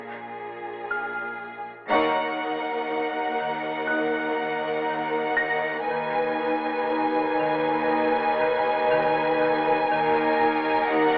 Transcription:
Already playing: double bass section A#1, cello section A#2, violin section G#4, grand piano G#5 G#6
0.91 grand piano F6
1.89 cello section D#2, double bass section D#2, marimba D#3, violin section D#4 A#4 F#5, grand piano C#5 C#6
2.41 marimba D#4
2.90 marimba D#4
3.40 marimba D#3
3.87 marimba D#4, grand piano F#6
4.40 marimba D#3
4.90 marimba D#3
5.37 grand piano A#6
5.42 marimba D#3
5.89 cello section D#2, double bass section D#2, marimba D#3, violin section D#4 B4 G#5
6.41 marimba D#4
6.90 marimba D#4
7.40 marimba D#3
7.91 marimba D#4
8.40 marimba D#3
8.91 marimba D#3
9.42 marimba D#3
9.89 cello section D#2, double bass section D#2, marimba D#3, violin section D#4 A#4
10.41 marimba D#4
10.91 marimba D#4, violin section F#5

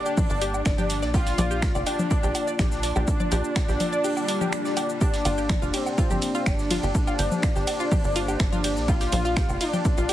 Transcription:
Already playing: analog synth pad A#3 D4 G4 D5, analog synth lead D4
0.06 synth arpeggio sound G4 G5, shaker
0.17 kick, open hi-hat, low conga, shaker
0.30 analog synth bass G1, synth arpeggio sound D5 D6, shaker
0.41 synth arpeggio sound G4 G5, closed hi-hat, open hi-hat, shaker
0.54 low woodblock, shaker
0.65 analog synth bass G1, synth arpeggio sound D5 D6, finger snap, kick, snare, closed hi-hat, shaker
0.78 synth arpeggio sound G4 G5, closed hi-hat, low conga, shaker
0.90 snare, closed hi-hat, open hi-hat, shaker
1.02 analog synth bass A#1, synth arpeggio sound D5 D6, snare, shaker
1.14 analog synth pad A#3 D4 F4, analog synth lead F4, synth arpeggio sound G4 G5, kick, closed hi-hat, low woodblock, shaker
1.26 snare, open hi-hat, shaker
1.38 analog synth bass A#1, synth arpeggio sound D5 D6, closed hi-hat, open hi-hat, low conga, shaker
1.51 synth arpeggio sound G4 G5, shaker
1.62 finger snap, kick, snare, closed hi-hat, shaker
1.75 analog synth bass F1, synth arpeggio sound D5 D6, closed hi-hat, low woodblock, shaker
1.86 analog synth lead D4, synth arpeggio sound G4 G5, closed hi-hat, open hi-hat, shaker
1.99 low conga, shaker
2.11 synth arpeggio sound D5 D6, kick, closed hi-hat, shaker
2.23 analog synth bass A#1, synth arpeggio sound G4 G5, closed hi-hat, shaker
2.35 closed hi-hat, open hi-hat, low woodblock, shaker
2.47 synth arpeggio sound D5 D6, closed hi-hat, shaker
2.59 analog synth bass A#1, analog synth lead D4, synth arpeggio sound G4 G5, finger snap, kick, snare, closed hi-hat, low conga, shaker
2.72 snare, shaker
2.83 synth arpeggio sound D5 D6, snare, closed hi-hat, open hi-hat, shaker
2.96 analog synth bass A#1, synth arpeggio sound G4 G5, low woodblock, shaker
3.07 kick, closed hi-hat, shaker
3.20 synth arpeggio sound D5 D6, low conga, shaker
3.32 analog synth bass A#1, synth arpeggio sound G4 G5, closed hi-hat, open hi-hat, shaker
3.44 shaker
3.56 synth arpeggio sound D5 D6, finger snap, kick, snare, closed hi-hat, open hi-hat, low woodblock, shaker
3.68 analog synth bass A#1, synth arpeggio sound G4 G5, snare, shaker
3.80 closed hi-hat, open hi-hat, low conga, shaker
3.93 synth arpeggio sound D5 D6, shaker
4.04 synth arpeggio sound G4 G5, open hi-hat, swell, shaker
4.17 low woodblock, shaker
4.28 synth arpeggio sound D5 D6, closed hi-hat, open hi-hat, shaker
4.41 synth arpeggio sound G4 G5, low conga, shaker
4.53 finger snap, closed hi-hat, shaker
4.65 synth arpeggio sound D5 D6, snare, shaker
4.77 synth arpeggio sound G4 G5, closed hi-hat, open hi-hat, low woodblock, shaker
4.89 shaker
5.01 analog synth lead D4, synth arpeggio sound G4 G5, analog synth pad G4 D5, kick, closed hi-hat, shaker
5.14 snare, open hi-hat, shaker
5.25 analog synth bass G1, synth arpeggio sound F4 F5, closed hi-hat, open hi-hat, ride, low woodblock, shaker
5.38 synth arpeggio sound G4 G5, shaker
5.49 finger snap, kick, snare, closed hi-hat, low conga, shaker
5.62 analog synth bass F1, synth arpeggio sound F4 F5, closed hi-hat, shaker
5.74 analog synth lead C4, synth arpeggio sound G4 G5, closed hi-hat, open hi-hat, ride, shaker
5.86 low woodblock, shaker
5.98 synth arpeggio sound F4 F5, kick, closed hi-hat, shaker
6.10 analog synth bass G1, synth arpeggio sound G4 G5, closed hi-hat, low conga, shaker
6.22 closed hi-hat, open hi-hat, ride, shaker
6.35 synth arpeggio sound F4 F5, closed hi-hat, shaker
6.46 analog synth bass G1, analog synth lead D4, synth arpeggio sound G4 G5, finger snap, kick, snare, closed hi-hat, low woodblock, shaker
6.59 snare, shaker
6.70 synth arpeggio sound F4 F5, snare, closed hi-hat, open hi-hat, ride, low conga, shaker
6.83 analog synth bass G1, synth arpeggio sound G4 G5, shaker
6.94 analog synth pad C5, kick, closed hi-hat, shaker
7.07 synth arpeggio sound F4 F5, low woodblock, shaker
7.19 analog synth bass G1, synth arpeggio sound G4 G5, closed hi-hat, open hi-hat, ride, shaker
7.32 low conga, shaker
7.42 synth arpeggio sound F4 F5, finger snap, kick, snare, closed hi-hat, shaker
7.56 analog synth bass G1, synth arpeggio sound G4 G5, snare, shaker
7.67 closed hi-hat, open hi-hat, ride, low woodblock, shaker
7.80 synth arpeggio sound F4 F5, shaker
7.91 synth arpeggio sound G4 G5, kick, open hi-hat, low conga, shaker
8.04 analog synth bass G1, shaker
8.15 synth arpeggio sound F4 F5, closed hi-hat, open hi-hat, ride, shaker
8.28 synth arpeggio sound G4 G5, low woodblock, shaker
8.40 analog synth bass G1, finger snap, kick, snare, closed hi-hat, shaker
8.52 synth arpeggio sound F4 F5, closed hi-hat, low conga, shaker
8.64 synth arpeggio sound G4 G5, snare, closed hi-hat, open hi-hat, ride, shaker
8.77 analog synth bass A#1, snare, shaker
8.88 analog synth pad F4 D5, synth arpeggio sound F4 F5, analog synth lead F4, kick, closed hi-hat, low woodblock, shaker
9.01 synth arpeggio sound G4 G5, snare, open hi-hat, shaker
9.12 analog synth bass A#1, closed hi-hat, open hi-hat, ride, low conga, shaker
9.25 synth arpeggio sound F4 F5, shaker
9.36 synth arpeggio sound G4 G5, finger snap, kick, snare, closed hi-hat, shaker
9.49 analog synth bass F1, closed hi-hat, low woodblock, shaker
9.61 analog synth lead D4, synth arpeggio sound F4 F5, closed hi-hat, open hi-hat, ride, shaker
9.73 synth arpeggio sound G4 G5, low conga, shaker
9.85 kick, closed hi-hat, shaker
9.97 analog synth bass A#1, synth arpeggio sound F4 F5, closed hi-hat, shaker

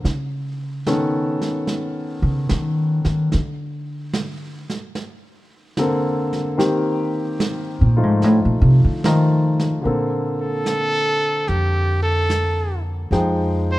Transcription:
0.04 upright bass C#3, brush sweep, snare
0.86 grand piano D#3 B3 C#4 A4, snare
1.42 snare
1.67 brush sweep, snare
2.22 upright bass C#3
2.49 upright bass D#3, snare
3.05 upright bass D#3, snare
3.32 upright bass D3, brush sweep, snare
4.13 snare
4.70 snare
4.95 brush sweep, snare
5.77 grand piano D3 A#3 C4 A4, snare
6.33 snare
6.58 grand piano D#3 A#3 C4 G4, brush sweep, snare
7.40 snare
7.81 upright bass A#2
7.97 grand piano F3 A3 D#4 F4
8.03 upright bass G#2
8.22 upright bass A2, brush sweep, snare
8.45 upright bass A#2
8.61 upright bass C3
8.85 upright bass D3
9.04 upright bass D#3, grand piano F3 A3 D#4 F4, snare
9.60 snare
9.82 upright bass A#2, grand piano D3 A#3
9.86 grand piano C4 A4, brush sweep
10.41 trumpet A4
10.66 snare, hi-hat pedal
11.47 upright bass F2, trumpet G4, brush sweep, snare
12.03 trumpet A4
12.30 snare, hi-hat pedal
13.11 upright bass F2, grand piano F3 G#3 D#4 G5, brush sweep, snare
13.72 trumpet C5

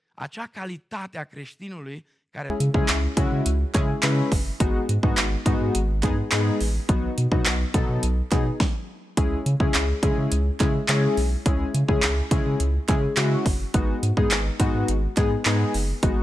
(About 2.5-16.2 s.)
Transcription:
2.60 sub bass C#3, closed hi-hat
2.74 sub bass C#3, synth keys G#3 C#4 E4 G#4, kick
2.88 sub bass C#2, clap, closed hi-hat
3.17 sub bass C#3, synth keys G#3 C#4 E4 F#4, kick, closed hi-hat
3.32 sub bass C#3
3.46 sub bass C#2, closed hi-hat
3.74 sub bass C#3, synth keys G#3 C#4 E4 G#4, kick, clap, closed hi-hat
4.03 sub bass C#3, synth keys G#3 C#4 E4 B4, clap, closed hi-hat
4.32 sub bass F#1, kick, open hi-hat
4.60 sub bass G#1, synth keys G#3 B3 D#4 F#4, kick, closed hi-hat
4.89 sub bass G#2, closed hi-hat
5.03 sub bass G#2, synth keys G#3 B3 D#4 F#4, kick
5.17 sub bass G#1, clap, closed hi-hat
5.46 sub bass G#2, synth keys G#3 B3 D#4 F#4, kick, closed hi-hat
5.60 sub bass G#2
5.75 sub bass G#1, closed hi-hat
6.03 sub bass G#2, synth keys G#3 B3 D#4 G#4, kick, clap, closed hi-hat
6.32 sub bass G#2, synth keys G#3 B3 D#4 G#4, clap, closed hi-hat
6.61 sub bass A1, open hi-hat
6.89 sub bass B1, synth keys F#3 B3 D#4 F#4, kick, closed hi-hat
7.18 sub bass B2, closed hi-hat
7.32 sub bass B2, synth keys F#3 B3 D#4 F#4, kick
7.46 sub bass B1, clap, closed hi-hat
7.74 sub bass B2, synth keys F#3 B3 D#4 A4, kick, closed hi-hat
7.89 sub bass B2
8.03 sub bass B1, closed hi-hat
8.31 sub bass B2, synth keys F#3 B3 D#4 G#4, kick, clap, closed hi-hat
8.60 kick, snare
9.17 sub bass C#2, synth keys G#3 C#4 E4 G#4, kick, closed hi-hat
9.46 sub bass C#3, closed hi-hat
9.60 sub bass C#3, synth keys G#3 C#4 E4 G#4, kick
9.74 sub bass C#2, clap, closed hi-hat
10.03 sub bass C#3, synth keys G#3 C#4 E4 G#4, kick, closed hi-hat
10.17 sub bass C#3
10.32 sub bass C#2, closed hi-hat
10.60 sub bass C#3, synth keys G#3 C#4 E4 G#4, kick, clap, closed hi-hat
10.88 sub bass C#3, synth keys G#3 C#4 E4 G#4, clap, closed hi-hat
11.17 sub bass B1, open hi-hat
11.46 sub bass C#2, synth keys G#3 C#4 E4 G#4, kick, closed hi-hat
11.74 sub bass C#3, closed hi-hat
11.88 sub bass C#3, synth keys G#3 C#4 E4 G#4, kick
12.03 sub bass C#2, clap, closed hi-hat
12.31 sub bass C#3, synth keys G#3 C#4 E4 G#4, kick, closed hi-hat
12.46 sub bass C#3
12.60 sub bass C#2, closed hi-hat
12.88 sub bass C#3, synth keys G#3 C#4 E4 G#4, kick, clap, closed hi-hat
13.17 sub bass C#3, synth keys G#3 C#4 E4 F#4, clap, closed hi-hat
13.46 sub bass F#1, kick, open hi-hat
13.74 sub bass G#1, synth keys G#3 B3 D#4 F#4, kick, closed hi-hat
14.02 sub bass G#2, closed hi-hat
14.17 sub bass G#2, synth keys G#3 B3 D#4 G#4, kick
14.31 sub bass G#1, clap, closed hi-hat
14.60 sub bass G#2, synth keys G#3 B3 D#4 F#4, kick, closed hi-hat
14.74 sub bass G#2
14.88 sub bass G#1, closed hi-hat
15.17 sub bass G#2, synth keys G#3 B3 D#4 G#4, kick, clap, closed hi-hat
15.45 sub bass G#2, synth keys G#3 B3 D#4 G#4, clap, closed hi-hat
15.74 sub bass F#1, open hi-hat
16.03 sub bass G#1, synth keys G#3 B3 D#4 F#4, kick, closed hi-hat

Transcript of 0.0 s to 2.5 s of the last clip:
acea calitate a creștinului care